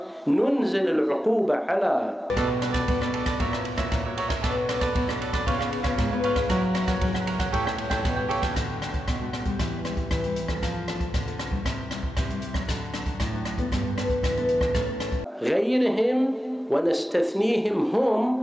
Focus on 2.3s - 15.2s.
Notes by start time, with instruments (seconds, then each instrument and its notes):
Already playing: nylon-string guitar A3 D4 F#4
2.36 nylon-string guitar B2, cavaquinho D4 A4 B4 D5, kick, cross-stick, ride
2.49 muted cavaquinho stroke
2.61 nylon-string guitar A3 D4 F#4, cavaquinho D4 A4 B4 D5, cross-stick, ride
2.73 cavaquinho A4 B4 D5, kick, cross-stick, ride
2.88 nylon-string guitar F#3 A3 B3 D4 F#4, kick, ride
3.01 nylon-string guitar B2, cavaquinho A4 B4 D5, cross-stick
3.13 cavaquinho D4 A4 B4 D5, ride
3.26 cavaquinho A4 B4 D5, kick, cross-stick, ride
3.40 nylon-string guitar A#2 A#3 E4 F#4 C#5, cavaquinho F#4 A#4 C#5 E5, kick, ride
3.53 cavaquinho A#4 C#5 E5, cross-stick
3.65 muted cavaquinho stroke, ride
3.76 nylon-string guitar A#2 E4 F#4 C#5, cavaquinho A#4 C#5 E5, kick, cross-stick, ride
3.92 nylon-string guitar A#2 A#3, kick, cross-stick, ride
4.05 nylon-string guitar E4 F#4 C#5, cavaquinho A#4 C#5 E5
4.17 cavaquinho F#4 A#4 C#5 E5, ride
4.28 nylon-string guitar D4 A4 C#5, cavaquinho A#4 C#5 E5, kick, cross-stick, ride
4.41 nylon-string guitar B2 B3, cavaquinho D4 A4 B4 D5, kick, cross-stick, ride
4.56 muted cavaquinho stroke
4.69 cavaquinho D4 A4 B4 D5, nylon-string guitar D4 A4 C#5, cross-stick, ride
4.81 cavaquinho A4 B4 D5, kick, cross-stick, ride
4.95 nylon-string guitar F#3 B3 D4 A4 C#5, kick, ride
5.08 nylon-string guitar B2, cavaquinho A4 B4 D5, cross-stick
5.20 cavaquinho D4 A4 B4 D5, ride
5.33 cavaquinho A4 B4 D5, kick, cross-stick, ride
5.46 nylon-string guitar C#3 B3 F4 G#4, cavaquinho F4 B4 C#5 F5, kick, ride
5.59 cavaquinho B4 C#5 F5, cross-stick
5.71 nylon-string guitar B3 F4 G#4, muted cavaquinho stroke, ride
5.83 nylon-string guitar C#3 B3 F4 G#4, cavaquinho B4 C#5 F5, kick, cross-stick, ride
5.98 nylon-string guitar G#2 G#3, kick, cross-stick, ride
6.11 nylon-string guitar B3 F4 G#4, cavaquinho B4 C#5 F5
6.24 cavaquinho F4 B4 C#5 F5, ride
6.36 nylon-string guitar E4 A#4 C#5, cavaquinho B4 C#5 F5, kick, cross-stick, ride
6.49 nylon-string guitar F#3, cavaquinho E4 A#4 C#5 F#5, kick, cross-stick, ride
6.62 muted cavaquinho stroke
6.74 cavaquinho E4 A#4 C#5 F#5, nylon-string guitar E4 A#4 C#5, cross-stick, ride
6.87 cavaquinho A#4 C#5 F#5, kick, cross-stick, ride
7.01 nylon-string guitar C#3 F#3 E4 A#4 C#5, kick, ride
7.14 nylon-string guitar F#3, cavaquinho A#4 C#5 F#5, cross-stick
7.26 cavaquinho E4 A#4 C#5 F#5, ride
7.39 cavaquinho A#4 C#5 F#5, kick, cross-stick, ride
7.52 nylon-string guitar A2 A3 E4 G4 C#5, cavaquinho G4 A4 C#5 G5, kick, ride
7.65 cavaquinho A4 C#5 G5, cross-stick
7.78 nylon-string guitar E4 G4 C#5, muted cavaquinho stroke, ride
7.90 nylon-string guitar A2 E4 G4 C#5, cavaquinho A4 C#5 G5, kick, cross-stick, ride
8.04 nylon-string guitar B2 E3, kick, cross-stick, ride
8.16 nylon-string guitar E4 G4 C#5, cavaquinho A4 C#5 G5
8.28 nylon-string guitar C#3, cavaquinho G4 A4 C#5 G5, ride
8.41 nylon-string guitar A3 D4 F#4, cavaquinho A4 C#5 G5, kick, cross-stick, ride
8.55 nylon-string guitar D3, kick, cross-stick, closed hi-hat
8.81 nylon-string guitar A3 D4 F#4, cross-stick, closed hi-hat
8.94 kick, closed hi-hat
9.08 nylon-string guitar A2 B2, kick, cross-stick, closed hi-hat
9.21 nylon-string guitar A3 D4 F#4
9.33 cross-stick, closed hi-hat
9.45 nylon-string guitar G3 C4 G4, kick, closed hi-hat
9.59 nylon-string guitar E3, kick, cross-stick, closed hi-hat
9.84 nylon-string guitar G3 C4 G4, cross-stick, closed hi-hat
9.97 kick, closed hi-hat
10.11 nylon-string guitar E3, kick, cross-stick, closed hi-hat
10.23 nylon-string guitar G3 C4 G4, closed hi-hat
10.36 closed hi-hat
10.48 nylon-string guitar C4 F4 A4, kick, cross-stick
10.62 nylon-string guitar F3, kick, cross-stick, closed hi-hat
10.87 nylon-string guitar C4 F4 A4, cross-stick, closed hi-hat
11.00 kick, closed hi-hat
11.13 nylon-string guitar C3 D3, kick, cross-stick, closed hi-hat
11.26 nylon-string guitar C4 F4 A4, closed hi-hat
11.39 cross-stick, closed hi-hat
11.50 nylon-string guitar G3 A3 E4, kick
11.64 nylon-string guitar C3, kick, cross-stick, closed hi-hat
11.90 nylon-string guitar G3 A3 E4, cross-stick, closed hi-hat
12.03 kick
12.16 nylon-string guitar G2 C3, kick, cross-stick, closed hi-hat
12.29 nylon-string guitar G3 A3 E4, closed hi-hat
12.42 closed hi-hat
12.53 nylon-string guitar F#3 A3 D4, kick, cross-stick
12.67 nylon-string guitar D3, kick, cross-stick, closed hi-hat
12.93 nylon-string guitar F#3 A3 D4, cross-stick, closed hi-hat
13.06 kick, closed hi-hat
13.19 nylon-string guitar A2, kick, cross-stick, closed hi-hat
13.33 nylon-string guitar F#3 A3 D4
13.45 cross-stick, closed hi-hat
13.57 nylon-string guitar B3 D4 A4, kick, closed hi-hat
13.72 nylon-string guitar G2 G3, kick, cross-stick, closed hi-hat
13.97 nylon-string guitar B3 D4 A4, cross-stick, closed hi-hat
14.09 kick, closed hi-hat
14.23 nylon-string guitar D3 E3, kick, cross-stick, closed hi-hat
14.37 nylon-string guitar B3 D4 A4, closed hi-hat
14.49 closed hi-hat
14.61 kick, cross-stick
14.74 nylon-string guitar A2 A3 C#4 E4 A4, kick, cross-stick, closed hi-hat
15.00 nylon-string guitar C#4 E4 A4, cross-stick, closed hi-hat
15.12 kick, closed hi-hat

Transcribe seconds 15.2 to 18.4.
غيرهم ونستثنيهم هم